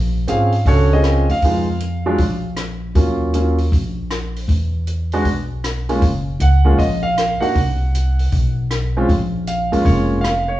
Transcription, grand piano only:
0.28 0.50 C4 soft
0.28 0.51 C#4 soft
0.28 0.51 F4 soft
0.28 0.51 G#4 medium
0.28 0.68 F5 medium
0.67 0.89 C#4 soft
0.67 0.89 D4 soft
0.67 0.89 F#4 soft
0.67 0.89 A4 medium
0.67 0.93 C#5 medium
0.93 1.26 C4 soft
0.93 1.26 C#4 soft
0.93 1.26 F4 soft
0.93 1.26 G#4 medium
0.93 1.31 D#5 medium
1.31 2.41 F5 medium
1.44 1.66 G#3 soft
1.44 1.66 B3 soft
1.44 1.66 D#4 soft
1.44 1.67 F4 soft
2.06 2.18 F#3 medium
2.06 2.18 G#3 medium
2.06 2.18 D4 medium
2.06 2.18 F4 medium
2.95 3.33 F#3 soft
2.95 3.33 A#3 soft
2.95 3.33 C#4 soft
2.95 3.33 F4 soft
3.34 3.57 F#3 soft
3.34 3.57 A#3 soft
3.34 3.57 C#4 soft
3.34 3.57 F4 soft
5.13 5.25 G#3 medium
5.13 5.25 B3 medium
5.13 5.25 D4 medium
5.13 5.25 F#4 medium
5.89 6.01 G#3 medium
5.89 6.01 A#3 medium
5.89 6.01 C#4 medium
5.89 6.02 F4 medium
6.41 6.77 F#5 medium
6.65 6.77 G#3 medium
6.65 6.78 A#3 soft
6.65 6.78 C#4 medium
6.65 6.78 F4 medium
6.78 7.02 D#5 medium
7.03 7.39 F5 medium
7.40 7.54 A#3 medium
7.40 7.54 D4 soft
7.40 7.54 D#4 soft
7.40 7.54 F#4 medium
7.40 8.52 F#5 medium
8.97 9.08 G#3 medium
8.97 9.08 C4 medium
8.97 9.08 C#4 medium
8.97 9.09 F4 medium
9.48 9.87 F5 medium
9.72 10.21 G#3 medium
9.72 10.21 A#3 medium
9.72 10.21 C#4 medium
9.72 10.21 F4 medium
9.85 10.25 C#5 medium
10.21 10.48 F5 medium
10.48 10.60 C#5 medium

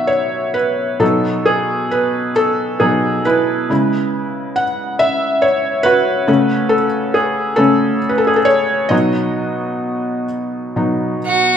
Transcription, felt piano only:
0.00 0.97 B2 medium
0.00 0.97 D#3 medium
0.00 0.97 F#3 soft
0.00 1.03 D#5 medium
0.00 1.03 E5 medium
0.00 1.03 F#5 medium
0.07 0.55 C#5 medium
0.54 1.02 B4 medium
1.00 2.32 B2 soft
1.00 2.32 F#3 soft
1.00 2.33 D#4 medium
1.00 1.43 A4 medium
1.46 1.88 G#4 medium
1.91 2.37 B4 medium
2.36 2.77 A4 medium
2.80 3.21 B2 soft
2.80 3.22 F#3 soft
2.80 3.22 D#4 soft
2.80 3.26 G#4 medium
3.25 3.69 E4 medium
3.25 4.62 B4 medium
3.70 6.24 C#3 medium
3.70 6.25 G#3 soft
3.70 6.25 E4 medium
4.56 5.01 F#5 medium
4.99 5.44 E5 medium
5.42 5.86 C#5 medium
5.83 7.11 F#4 medium
5.83 6.73 B4 loud
6.27 6.85 C#3 medium
6.27 6.86 A3 soft
6.27 6.86 C#4 medium
6.69 7.15 A4 medium
7.14 7.60 G#4 medium
7.56 7.98 C#3 soft
7.56 7.99 A3 soft
7.56 7.99 C#4 medium
7.56 8.12 A4 medium
8.09 8.20 B4 medium
8.18 8.28 A4 medium
8.27 8.37 G#4 medium
8.36 8.46 A4 medium
8.45 8.92 C#5 medium
8.89 10.24 B2 medium
8.89 10.25 F#3 soft
8.89 10.25 D#4 medium
8.89 11.19 F#4 medium
8.89 11.17 D#5 medium
10.76 11.19 B2 soft
10.76 11.19 F#3 soft
10.76 11.20 D#4 soft

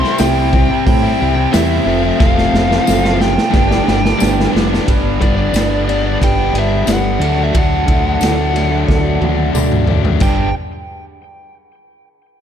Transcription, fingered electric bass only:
0.20 0.69 C2 loud
0.87 1.11 A2 loud
1.22 1.46 C2 medium
1.54 1.78 E2 medium
1.85 2.10 F1 medium
2.21 2.45 F1 medium
2.53 2.78 F1 loud
2.88 3.36 F#1 medium
3.54 3.78 G1 loud
3.88 4.12 G1 medium
4.22 4.46 G1 medium
4.54 4.79 F1 medium
4.88 5.18 G1 medium
5.21 5.52 G1 medium
5.53 6.17 G1 medium
6.22 6.52 G1 medium
6.53 6.84 G1 medium
6.87 7.18 G1 medium
7.19 7.51 D2 medium
7.55 7.85 D2 medium
7.88 8.19 D2 loud
8.21 8.84 D2 medium
8.88 9.19 D2 medium
9.21 9.52 D2 medium
9.54 10.17 D2 medium
10.21 10.52 G1 medium

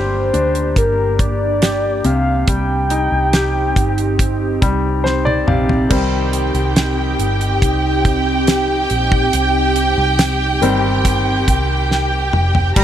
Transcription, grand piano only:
0.00 2.01 G3 medium
0.00 0.32 D4 soft
0.00 1.58 G4 soft
0.33 2.01 D4 medium
1.62 2.04 G4 soft
2.04 5.44 C3 medium
2.48 4.15 G3 medium
2.90 4.58 D#4 soft
3.33 5.01 G4 medium
4.62 5.87 G3 medium
5.04 5.24 C5 medium
5.25 5.46 D5 medium
5.47 5.89 C3 medium
5.47 5.88 F5 medium
5.90 7.15 D#3 soft
5.90 7.15 G3 soft
5.90 7.15 C4 soft
10.62 11.19 D#3 medium
10.62 11.19 G3 medium
10.62 11.20 C4 medium
12.76 12.84 G3 medium

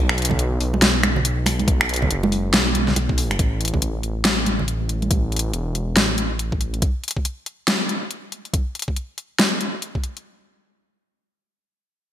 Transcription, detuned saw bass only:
0.00 0.59 B1 loud
0.61 1.24 B1 loud
1.25 2.09 B1 medium
2.11 2.52 F#1 loud
2.54 2.95 B1 loud
2.96 3.38 B1 loud
3.39 4.02 A1 medium
4.04 4.66 A1 medium
4.68 5.52 A1 medium
5.53 5.95 E1 medium
5.96 6.81 A1 medium

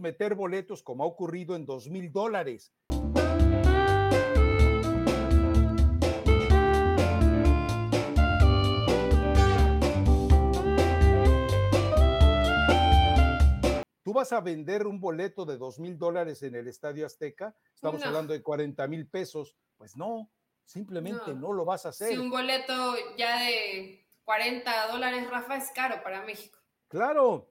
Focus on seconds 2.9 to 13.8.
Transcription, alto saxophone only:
3.18 3.61 E4 medium
3.66 4.09 G4 loud
4.14 4.38 C5 loud
4.37 4.83 A4 loud
4.84 5.99 E4 medium
6.28 6.49 A4 loud
6.51 6.99 G4 loud
6.97 7.22 F4 medium
7.20 7.46 E4 medium
7.44 7.92 F4 medium
8.17 8.44 F5 loud
8.43 8.89 D5 loud
8.89 9.15 B4 medium
9.14 9.36 G4 medium
9.37 9.80 G4 medium
10.56 11.29 G4 medium
11.27 11.50 C5 loud
11.52 11.77 C5 medium
11.76 11.91 D5 medium
11.91 12.02 D#5 medium
12.00 12.49 E5 loud
12.48 12.73 F5 loud
12.72 13.17 G5 loud
13.18 13.39 F5 medium

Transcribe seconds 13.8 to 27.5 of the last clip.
¿Tú vas a vender un boleto de dos mil dólares en el Estadio Azteca? Estamos hablando de 40 mil pesos. Pues no, simplemente no. lo vas a hacer. Si un boleto ya de 40 dólares, Rafa, es caro para México. Claro.